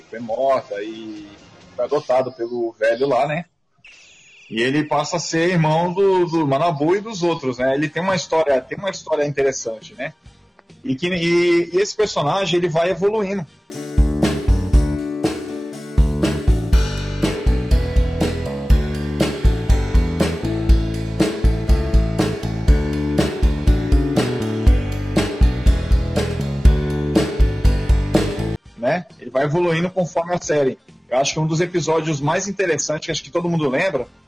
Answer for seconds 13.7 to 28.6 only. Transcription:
13.71 steel-string acoustic guitar D3 A3, open hi-hat
13.76 steel-string acoustic guitar D4 F#4
13.97 picked electric bass D2, kick, open hi-hat
14.22 steel-string acoustic guitar D3 A3 D4, snare, open hi-hat
14.26 steel-string acoustic guitar F#4
14.48 picked electric bass F#2, steel-string acoustic guitar A3 D4 F#4, kick, open hi-hat
14.73 picked electric bass D2, steel-string acoustic guitar D3 A3 D4 F#4, kick, open hi-hat
14.98 open hi-hat
15.23 steel-string acoustic guitar D3 A3 D4 F#4, snare, open hi-hat
15.48 steel-string acoustic guitar A3 D4 F#4, open hi-hat
15.72 steel-string acoustic guitar D3 A3 D4 F#4, open hi-hat
15.98 picked electric bass D2, kick, open hi-hat
16.22 steel-string acoustic guitar D3 A3 D4 F#4, snare, open hi-hat
16.47 picked electric bass A1, steel-string acoustic guitar A3 D4 F#4, kick, open hi-hat
16.72 picked electric bass G1, steel-string acoustic guitar G3 B3 D4 A4, kick, crash
16.97 ride
17.21 steel-string acoustic guitar G3 B3 D4 A4, snare, ride
17.46 picked electric bass B1, steel-string acoustic guitar B3 D4 A4, kick, ride
17.70 picked electric bass E1, steel-string acoustic guitar E2 E3 G#3 B3 C#4 B4, kick, ride
17.96 picked electric bass E1, kick, ride
18.20 steel-string acoustic guitar G#3 B3 C#4 B4, snare, ride
18.45 picked electric bass C#2, ride
18.70 picked electric bass D2, steel-string acoustic guitar D3 D4 F#4 A4, kick, ride
18.94 ride
19.20 steel-string acoustic guitar D3 D4 F#4 A4, snare, ride
19.43 picked electric bass A1, steel-string acoustic guitar D4 F#4 A4, kick, ride
19.68 picked electric bass G1, steel-string acoustic guitar G3 B3 D4 A4, kick, ride
19.94 picked electric bass E2, kick, ride
20.19 steel-string acoustic guitar G3 B3 D4 A4, snare, ride
20.43 picked electric bass A1, steel-string acoustic guitar A2 A3 C#4 E4 A4, ride
20.69 kick, ride
20.94 ride
21.18 steel-string acoustic guitar A3 C#4 E4 A4, snare, ride
21.42 picked electric bass A1, steel-string acoustic guitar C#4 E4 A4, kick, ride
21.67 picked electric bass C#2, steel-string acoustic guitar A2 A3 C#4 E4 A4, kick, ride
21.93 picked electric bass A1, kick, ride
22.18 steel-string acoustic guitar A3 C#4 E4 A4, snare, ride
22.43 picked electric bass A1, ride
22.67 picked electric bass D2, steel-string acoustic guitar D3 D4 F#4 A4, kick, ride
22.93 ride
23.18 steel-string acoustic guitar D3 D4 F#4 A4, snare, ride
23.43 picked electric bass D2, steel-string acoustic guitar D4 F#4 A4, kick, ride
23.66 picked electric bass A1, steel-string acoustic guitar D3 D4 F#4 A4, kick, ride
23.92 picked electric bass C#3, kick, ride
24.15 picked electric bass B2, steel-string acoustic guitar D3 D4 F#4 A4, snare, ride
24.40 picked electric bass A2, ride
24.66 picked electric bass G1, steel-string acoustic guitar G3 B3 D4 A4, kick, ride
24.92 ride
25.16 steel-string acoustic guitar G3 B3 D4 A4, snare, ride
25.41 picked electric bass B1, steel-string acoustic guitar B3 D4 A4, kick, ride
25.66 picked electric bass E1, steel-string acoustic guitar E2 E3 G#3 B3 C#4 G#4, kick, ride
25.91 picked electric bass E1, kick, ride
26.14 steel-string acoustic guitar G#3 B3 C#4 G#4, snare, ride
26.29 snare
26.39 picked electric bass C#2, ride
26.64 picked electric bass D2, steel-string acoustic guitar D3 D4 F#4 A4, kick, ride
26.90 ride
27.14 steel-string acoustic guitar D3 D4 F#4 A4, snare, ride
27.39 picked electric bass G#1, steel-string acoustic guitar D4 F#4 A4, kick, ride
27.64 picked electric bass G1, steel-string acoustic guitar G3 B3 D4 A4, kick, ride
27.89 picked electric bass G1, kick, ride
28.13 steel-string acoustic guitar G3 B3 D4 A4, snare, ride
28.28 snare
28.37 picked electric bass A1, steel-string acoustic guitar C#4 E4 A4, ride

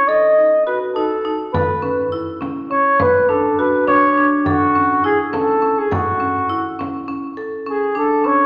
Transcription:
0.08 marimba A4, flugelhorn D#5
0.38 marimba D#4
0.66 marimba F#4, flugelhorn B4
0.94 marimba D#4, flugelhorn A4
1.25 marimba D#4
1.53 marimba A4, flugelhorn B4, frame drum
1.82 marimba C#4, flugelhorn B4, frame drum
2.12 marimba E4
2.41 marimba C#4, frame drum
2.71 marimba C#4, flugelhorn C#5
3.00 marimba B4, flugelhorn B4, frame drum
3.29 marimba D4, flugelhorn A4, frame drum
3.59 marimba F#4, flugelhorn B4
3.88 marimba D4, flugelhorn C#5, frame drum
4.17 marimba D4
4.46 flugelhorn F#4, marimba A4, frame drum
4.75 marimba C#4, frame drum
5.04 marimba E4, flugelhorn G#4
5.33 marimba C#4, flugelhorn A4, frame drum
5.62 marimba C#4
5.78 flugelhorn G#4
5.91 flugelhorn F#4, marimba A4, frame drum
6.20 marimba C#4, frame drum
6.49 marimba E4, frame drum
6.79 marimba C#4, frame drum
7.08 marimba C#4, frame drum
7.37 marimba A4
7.67 marimba C#4, flugelhorn G#4
7.95 marimba D4, flugelhorn A4
8.24 marimba C#4, flugelhorn C#5

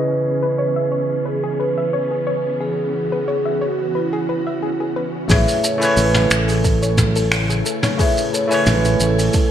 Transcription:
Already playing: tine electric piano C#3 C#4 E4 B4 D#5, string machine E3 B3 C#4 G#4, vibraphone B4
0.43 synth arpeggio sound B4
0.58 vibraphone B4, synth arpeggio sound C#5
0.76 synth arpeggio sound E5
0.92 synth arpeggio sound C#5
1.26 vibraphone G#4, synth arpeggio sound B4
1.44 synth arpeggio sound G#4
1.60 synth arpeggio sound B4, vibraphone B4
1.78 synth arpeggio sound E5
1.93 synth arpeggio sound C#5
2.11 synth arpeggio sound G#4
2.27 synth arpeggio sound C#5
2.60 string machine F#4, synth arpeggio sound G#4, vibraphone G#4
3.12 synth arpeggio sound B4
3.28 vibraphone G#4, synth arpeggio sound C#5
3.45 synth arpeggio sound E5
3.61 vibraphone F#4, synth arpeggio sound C#5
3.95 vibraphone E4, synth arpeggio sound B4
4.13 synth arpeggio sound G#4
4.29 synth arpeggio sound B4
4.47 synth arpeggio sound E5
4.63 synth arpeggio sound G#4
4.80 synth arpeggio sound G#4
4.96 synth arpeggio sound B4
5.28 fretless electric bass A1, string machine C#3 A3 E4 G#5, tine electric piano A3 E4 G#4 B4 C#5, synth arpeggio sound G#4, kick, mid tom, open hi-hat, shaker
5.32 vibraphone E5
5.48 open hi-hat, shaker
5.63 synth arpeggio sound A4, vibraphone C#5, shaker
5.78 tine electric piano A3 E4 G#5, synth arpeggio sound C#5, open hi-hat, shaker
5.83 tine electric piano B4 C#5
5.97 fretless electric bass A1, vibraphone B4, open hi-hat, shaker
6.14 synth arpeggio sound A4, mid tom, open hi-hat, shaker
6.31 fretless electric bass A1, vibraphone A4, finger snap, shaker
6.48 synth arpeggio sound G#4, open hi-hat, shaker
6.64 synth arpeggio sound A4, kick, open hi-hat, shaker
6.82 synth arpeggio sound C#5, shaker
6.98 kick, mid tom, shaker
7.15 synth arpeggio sound A4, open hi-hat, shaker
7.32 finger snap, open hi-hat, shaker
7.50 synth arpeggio sound G#4, shaker
7.66 synth arpeggio sound A4, shaker
7.83 synth arpeggio sound C#5, mid tom, open hi-hat, shaker
7.98 tine electric piano A3 E4 G#4 B4 C#5, synth arpeggio sound G#4, vibraphone E5, kick, open hi-hat, shaker
8.17 open hi-hat, shaker
8.34 synth arpeggio sound A4, vibraphone C#5, shaker
8.48 tine electric piano A3 E4 G#5, synth arpeggio sound C#5, shaker
8.52 tine electric piano B4 C#5, open hi-hat
8.67 fretless electric bass A1, vibraphone B4, mid tom, open hi-hat, shaker
8.85 synth arpeggio sound A4, open hi-hat, shaker
9.00 fretless electric bass A1, vibraphone A4, shaker
9.18 synth arpeggio sound G#4, open hi-hat, shaker
9.33 synth arpeggio sound A4, kick, open hi-hat, shaker

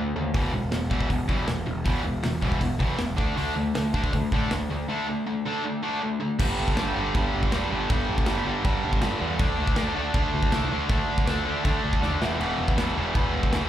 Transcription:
Already playing: picked electric bass D2, distorted electric guitar D3 A3
0.16 picked electric bass D#2, distorted electric guitar D3 A3
0.34 picked electric bass E1, distorted electric guitar E2 B2 E3, kick, open hi-hat
0.53 picked electric bass E1, distorted electric guitar E2 B2
0.72 picked electric bass E1, distorted electric guitar E2 B2, snare, open hi-hat
0.90 picked electric bass E1, distorted electric guitar E2 B2 E3, kick
1.01 kick
1.09 picked electric bass E1, distorted electric guitar E2 B2, kick, open hi-hat
1.28 picked electric bass B1, distorted electric guitar E2 B2 E3, kick
1.48 picked electric bass E1, distorted electric guitar E2 B2, snare, open hi-hat
1.66 picked electric bass E1, distorted electric guitar E2 B2
1.84 picked electric bass E1, distorted electric guitar E2 B2 E3, kick, open hi-hat
2.03 picked electric bass E1, distorted electric guitar E2 B2
2.23 picked electric bass E1, distorted electric guitar E2 B2, snare, open hi-hat
2.41 picked electric bass E1, distorted electric guitar E2 B2 E3, kick
2.52 kick
2.60 picked electric bass E1, distorted electric guitar E2 B2, kick, open hi-hat
2.79 picked electric bass B1, distorted electric guitar E2 B2 E3, kick
2.98 picked electric bass E1, distorted electric guitar E2 B2, snare, open hi-hat
3.17 picked electric bass D2, distorted electric guitar D3 A3 D4, kick
3.37 picked electric bass D2, distorted electric guitar D3 A3 D4, open hi-hat
3.56 picked electric bass D2, distorted electric guitar D3 A3
3.75 picked electric bass D2, distorted electric guitar D3 A3, snare, open hi-hat
3.94 picked electric bass D2, distorted electric guitar D3 A3 D4, kick
4.04 kick
4.13 picked electric bass D2, distorted electric guitar D3 A3, kick, open hi-hat
4.32 picked electric bass A2, distorted electric guitar D3 A3 D4, kick
4.51 picked electric bass D2, distorted electric guitar D3 A3, snare, open hi-hat
4.70 picked electric bass D2, distorted electric guitar D3 A3
4.88 distorted electric guitar D3 A3 D4
5.08 distorted electric guitar D3 A3
5.26 distorted electric guitar D3 A3
5.46 distorted electric guitar D3 A3 D4
5.65 distorted electric guitar D3 A3
5.83 distorted electric guitar D3 A3 D4
6.02 distorted electric guitar D3 A3
6.20 distorted electric guitar D3 A3
6.39 picked electric bass G1, distorted electric guitar G2 D3 G3, kick, crash
6.60 picked electric bass G1
6.68 kick
6.76 picked electric bass G1, distorted electric guitar G2 D3 G3, snare, crash
6.95 picked electric bass G1, distorted electric guitar G2 D3 G3
7.15 picked electric bass G1, distorted electric guitar G2 D3 G3, kick, crash
7.35 picked electric bass G1
7.43 kick
7.52 picked electric bass E1, distorted electric guitar G2 D3 G3, snare, crash
7.71 picked electric bass G1, distorted electric guitar G2 D3 G3
7.90 picked electric bass G1, distorted electric guitar G2 D3 G3, kick, crash
8.09 picked electric bass G1
8.18 kick
8.26 picked electric bass G1, distorted electric guitar G2 D3 G3, snare, crash
8.46 distorted electric guitar G2 D3 G3
8.64 distorted electric guitar G2 D3 G3, picked electric bass G2, kick, crash
8.84 picked electric bass G1
8.93 kick
9.01 picked electric bass G1, distorted electric guitar G2 D3 G3, snare, crash
9.20 picked electric bass E2, distorted electric guitar G2 D3 G3
9.39 picked electric bass D2, distorted electric guitar D3 A3 D4, kick, crash
9.58 picked electric bass D2
9.67 kick
9.76 picked electric bass D2, distorted electric guitar D3 A3 D4, snare, crash
9.95 picked electric bass D2, distorted electric guitar D3 A3 D4
10.14 picked electric bass D2, distorted electric guitar D3 A3 D4, kick, crash
10.34 picked electric bass D2
10.43 kick
10.52 picked electric bass C2, distorted electric guitar D3 A3 D4, snare, crash
10.71 picked electric bass D2, distorted electric guitar D3 A3 D4
10.89 picked electric bass D2, distorted electric guitar D3 A3 D4, kick, crash
11.09 picked electric bass D2
11.18 kick
11.26 picked electric bass D2, distorted electric guitar D3 A3 D4, snare, crash
11.45 distorted electric guitar D3 A3 D4
11.64 distorted electric guitar D3 A3 D4, picked electric bass D3, kick, crash
11.84 picked electric bass D2
11.93 kick
12.02 picked electric bass D#2, distorted electric guitar D3 A3 D4, snare
12.20 picked electric bass E1, distorted electric guitar E2 B2 E3, snare
12.39 picked electric bass E1, distorted electric guitar E2 B2 E3, crash
12.58 picked electric bass E1
12.68 kick
12.76 picked electric bass E1, distorted electric guitar E2 B2 E3, snare, crash
12.96 picked electric bass E1, distorted electric guitar E2 B2 E3
13.14 picked electric bass E1, distorted electric guitar E2 B2 E3, kick, crash
13.34 picked electric bass E1
13.43 kick
13.51 picked electric bass D2, distorted electric guitar E2 B2 E3, snare, crash

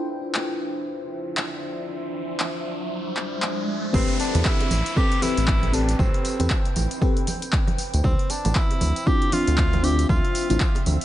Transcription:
Already playing: ambient pad F3 D4 C5 E5, fm electric piano D4 E4 F4 C5, riser
0.35 clap
1.37 clap
2.40 clap
3.17 clap
3.42 clap
3.93 analog synth bass A1, fm electric piano C4 G4 A4 B4, ambient pad C4 B4 G5, tenor saxophone C4, kick, tambourine, crash, downlifter, high conga
4.09 closed hi-hat
4.20 tenor saxophone D4, open hi-hat, tambourine, high bongo
4.35 analog synth bass E2, closed hi-hat, tambourine, high conga, low conga
4.45 tenor saxophone E4, kick, clap, tambourine
4.60 closed hi-hat, high bongo
4.71 analog synth bass A1, open hi-hat, tambourine, high conga
4.86 closed hi-hat, tambourine
4.96 fm electric piano C4 G4 A4 B4, tenor saxophone G4, kick, tambourine
5.12 closed hi-hat
5.22 fm electric piano C4 G4 A4 B4, tenor saxophone E4, open hi-hat, tambourine, high conga
5.37 analog synth bass A1, closed hi-hat, tambourine
5.48 kick, clap, tambourine
5.63 closed hi-hat, high conga
5.72 fm electric piano C4 G4 A4 B4, tenor saxophone D4, open hi-hat, tambourine
5.89 closed hi-hat, tambourine
5.99 analog synth bass A1, tenor saxophone C4, kick, tambourine, high conga
6.14 closed hi-hat
6.25 open hi-hat, tambourine
6.39 analog synth bass E2, fm electric piano C4 G4 A4 B4, closed hi-hat, tambourine, high conga, low conga
6.50 kick, clap, tambourine
6.65 closed hi-hat
6.76 analog synth bass A1, open hi-hat, tambourine, high conga
6.91 closed hi-hat, tambourine
7.01 fm electric piano C4 G4 A4 B4, kick, tambourine
7.17 closed hi-hat
7.27 open hi-hat, tambourine, high bongo, high conga
7.42 closed hi-hat, tambourine
7.53 kick, clap, tambourine
7.67 closed hi-hat, high conga
7.78 open hi-hat, tambourine
7.94 analog synth bass D2, closed hi-hat, tambourine
8.04 analog synth bass D2, ambient pad F3 E5, tenor saxophone C4, kick, tambourine, high conga
8.19 closed hi-hat
8.30 tenor saxophone D4, open hi-hat, tambourine, high bongo
8.45 analog synth bass A1, closed hi-hat, tambourine, high conga, low conga
8.55 tenor saxophone E4, kick, clap, tambourine
8.71 closed hi-hat, high bongo
8.81 analog synth bass D2, open hi-hat, tambourine, high conga
8.96 closed hi-hat, tambourine
9.06 fm electric piano C4 D4 E4 F4, tenor saxophone G4, kick, tambourine
9.22 closed hi-hat
9.32 fm electric piano C4 D4 F4 E5, tenor saxophone F4, open hi-hat, tambourine, high conga
9.47 analog synth bass D2, closed hi-hat, tambourine
9.58 kick, clap, tambourine
9.73 closed hi-hat, high conga
9.83 fm electric piano C4 D4 F4 E5, tenor saxophone G4, open hi-hat, tambourine
9.99 closed hi-hat, tambourine
10.09 analog synth bass D2, tenor saxophone F4, kick, tambourine, high conga
10.25 closed hi-hat
10.35 open hi-hat, tambourine
10.50 analog synth bass A1, fm electric piano C4 D4 E4 F4, closed hi-hat, tambourine, high conga, low conga
10.60 kick, clap, tambourine
10.75 closed hi-hat, high bongo
10.86 analog synth bass D2, open hi-hat, tambourine, high conga
11.01 closed hi-hat

